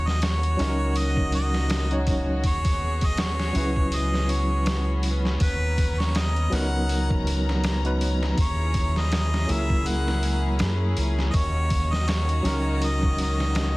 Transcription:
Already playing: fingered electric bass D#2, string section A#3 C#4 F#4
0.07 harmonica D#5, snare
0.22 harmonica C#5, snare, open hi-hat
0.43 closed hi-hat
0.57 fingered electric bass C#2, tine electric piano F#3 C#4 D#4, snare, open hi-hat
0.62 tine electric piano A#4
0.96 harmonica D#5, open hi-hat
1.17 kick
1.32 harmonica D#5, open hi-hat
1.54 snare
1.70 snare, open hi-hat
1.91 tine electric piano F#3 C#4 D#4 C#5, closed hi-hat
2.07 kick, open hi-hat
2.43 fingered electric bass D#2, string section B3 G#4, harmonica C#5, kick, open hi-hat
2.65 kick, open hi-hat
3.01 kick, open hi-hat
3.06 harmonica D#5
3.17 harmonica C#5, snare, open hi-hat
3.40 snare
3.53 fingered electric bass C#2, tine electric piano F#3 C#4 E4, open hi-hat
3.58 tine electric piano B4
3.76 kick
3.92 harmonica D#5, open hi-hat
4.14 snare
4.29 harmonica C#5, open hi-hat
4.66 snare, open hi-hat
5.03 open hi-hat
5.25 snare
5.40 fingered electric bass D#2, harmonica B4, string section A#5, kick, open hi-hat
5.78 kick, open hi-hat
5.99 harmonica C#5, snare
6.15 harmonica D#5, snare, open hi-hat
6.36 closed hi-hat
6.50 fingered electric bass C#2, tine electric piano F#3 B3 D#4, snare, open hi-hat
6.54 tine electric piano A#4, harmonica F#5
6.89 open hi-hat
7.10 kick
7.27 open hi-hat
7.49 snare
7.64 snare, open hi-hat
7.84 tine electric piano F#3 B3 D#4 B4, closed hi-hat
8.01 open hi-hat
8.23 snare
8.38 fingered electric bass D#2, string section E4 G#4, harmonica C#5, kick, open hi-hat
8.74 kick, open hi-hat
8.96 harmonica D#5, snare
9.12 snare, open hi-hat
9.34 snare
9.46 fingered electric bass C#2, tine electric piano F#3 A#3 E4, open hi-hat
9.51 tine electric piano A#4, harmonica E5
9.70 kick
9.86 harmonica F#5, open hi-hat
10.08 snare
10.23 open hi-hat
10.59 fingered electric bass F#2, snare, open hi-hat
10.97 fingered electric bass C#2, open hi-hat
11.19 snare
11.30 fingered electric bass D#2, string section D#3 A#3 F#4, harmonica D#5, kick, open hi-hat
11.35 harmonica C#5
11.70 kick, open hi-hat
11.93 harmonica D#5, snare
12.08 harmonica C#5, snare, open hi-hat
12.29 closed hi-hat
12.43 fingered electric bass C#2, tine electric piano F#3 C#4 D#4, snare, open hi-hat
12.47 tine electric piano A#4
12.82 harmonica D#5, open hi-hat
13.03 kick
13.18 harmonica D#5, open hi-hat
13.40 snare
13.55 snare, open hi-hat

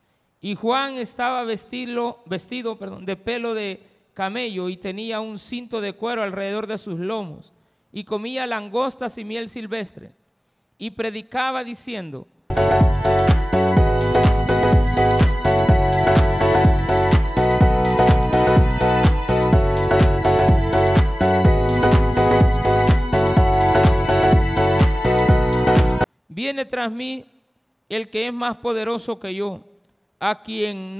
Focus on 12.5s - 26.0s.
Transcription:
Already playing: string section E4 A4 F#5, analog synth pad B5 B6
12.57 fingered electric bass F#1, upright piano F#4 A4 C#5 E5 F#5, open hi-hat
12.71 fingered electric bass F#1, upright piano F#4 A4 C#5 E5 F#5, closed hi-hat
12.81 kick
12.95 closed hi-hat
13.05 fingered electric bass F#1, upright piano F#4 A4 C#5 E5 F#5, open hi-hat
13.19 closed hi-hat
13.29 kick, clap
13.53 fingered electric bass F#2, upright piano F#4 A4 C#5 E5 F#5, open hi-hat
13.67 closed hi-hat
13.77 fingered electric bass G#1, string section B3, upright piano F#4 G#4 B4 D#5 F#5, kick
14.01 open hi-hat
14.15 fingered electric bass G#1, upright piano F#4 G#4 B4 D#5 F#5, closed hi-hat
14.25 kick, clap
14.39 closed hi-hat
14.43 string section G#4
14.49 fingered electric bass G#1, upright piano F#4 G#4 B4 D#5 F#5, open hi-hat
14.63 fingered electric bass G#1, upright piano F#4 G#4 B4 D#5 F#5, closed hi-hat
14.73 kick
14.87 closed hi-hat
14.97 fingered electric bass G#1, upright piano F#4 G#4 B4 D#5 F#5, open hi-hat
15.11 closed hi-hat
15.21 kick, clap
15.45 fingered electric bass F#1, string section E4, upright piano F#4 A4 C#5 E5 F#5, open hi-hat
15.59 closed hi-hat
15.69 fingered electric bass F#1, upright piano F#4 A4 C#5 E5 F#5, kick
15.73 string section A4
15.93 open hi-hat
16.07 fingered electric bass F#1, upright piano F#4 A4 C#5 E5 F#5, closed hi-hat
16.17 kick, clap
16.31 closed hi-hat
16.41 fingered electric bass F#1, upright piano F#4 A4 C#5 E5 F#5, open hi-hat
16.55 fingered electric bass F#1, upright piano F#4 A4 C#5 E5 F#5, closed hi-hat
16.65 kick
16.79 closed hi-hat
16.89 fingered electric bass F#1, upright piano F#4 A4 C#5 E5 F#5, open hi-hat
17.03 closed hi-hat
17.13 kick, clap
17.37 fingered electric bass B1, string section D#4, upright piano F#4 A4 B4 D#5 F#5, open hi-hat
17.48 string section B4, closed hi-hat
17.61 upright piano F#4 A4 B4 D#5 F#5, kick
17.85 open hi-hat
17.99 fingered electric bass B1, upright piano F#4 A4 B4 D#5 F#5, closed hi-hat
18.09 kick, clap
18.13 string section A5
18.23 closed hi-hat
18.33 fingered electric bass B1, upright piano F#4 A4 B4 D#5 F#5, open hi-hat
18.47 fingered electric bass B1, upright piano F#4 A4 B4 D#5 F#5, closed hi-hat
18.57 kick
18.71 closed hi-hat
18.81 fingered electric bass B1, upright piano F#4 A4 B4 D#5 F#5, open hi-hat
18.95 closed hi-hat
19.05 kick, clap
19.29 fingered electric bass B1, upright piano F#4 A4 B4 D#5 F#5, open hi-hat
19.43 closed hi-hat
19.53 string section E4, upright piano F#4 A4 C#5 E5 F#5, analog synth pad B5 B6, kick
19.77 open hi-hat
19.86 string section A4
19.91 fingered electric bass F#1, upright piano F#4 A4 C#5 E5 F#5, closed hi-hat
20.01 kick, clap
20.15 string section F#5, closed hi-hat
20.25 fingered electric bass F#1, upright piano F#4 A4 C#5 E5 F#5, open hi-hat
20.39 fingered electric bass F#1, upright piano F#4 A4 C#5 E5 F#5, closed hi-hat
20.49 kick
20.63 closed hi-hat
20.73 fingered electric bass F#1, upright piano F#4 A4 C#5 E5 F#5, open hi-hat
20.87 closed hi-hat
20.97 kick, clap
21.21 fingered electric bass F#2, upright piano F#4 A4 C#5 E5 F#5, open hi-hat
21.35 closed hi-hat
21.45 fingered electric bass G#1, string section B3, upright piano F#4 G#4 B4 D#5 F#5, kick
21.66 string section G#4, open hi-hat
21.83 fingered electric bass G#1, upright piano F#4 G#4 B4 D#5 F#5, closed hi-hat
21.93 kick, clap
22.07 closed hi-hat
22.17 fingered electric bass G#1, upright piano F#4 G#4 B4 D#5 F#5, open hi-hat
22.31 fingered electric bass G#1, upright piano F#4 G#4 B4 D#5 F#5, closed hi-hat
22.41 kick
22.55 closed hi-hat
22.65 fingered electric bass G#1, upright piano F#4 G#4 B4 D#5 F#5, open hi-hat
22.79 closed hi-hat
22.89 kick, clap
23.13 fingered electric bass F#1, string section E4, upright piano F#4 A4 C#5 E5 F#5, open hi-hat
23.27 string section A4, closed hi-hat
23.37 fingered electric bass F#1, upright piano F#4 A4 C#5 E5 F#5, kick
23.61 open hi-hat
23.75 fingered electric bass F#1, upright piano F#4 A4 C#5 E5 F#5, closed hi-hat
23.85 kick, clap
23.99 closed hi-hat
24.09 fingered electric bass F#1, upright piano F#4 A4 C#5 E5 F#5, open hi-hat
24.23 fingered electric bass F#1, upright piano F#4 A4 C#5 E5 F#5, closed hi-hat
24.33 kick
24.47 closed hi-hat
24.57 fingered electric bass F#1, upright piano F#4 A4 C#5 E5 F#5, open hi-hat
24.71 closed hi-hat
24.81 kick, clap
25.05 fingered electric bass B1, string section D#4, upright piano F#4 A4 B4 D#5 F#5, open hi-hat
25.19 closed hi-hat
25.29 fingered electric bass B1, upright piano F#4 A4 B4 D#5 F#5, kick
25.48 string section B4
25.53 open hi-hat
25.67 fingered electric bass B1, upright piano F#4 A4 B4 D#5 F#5, closed hi-hat
25.77 kick, clap
25.91 closed hi-hat
26.01 fingered electric bass B1, upright piano F#4 A4 B4 D#5 F#5, open hi-hat

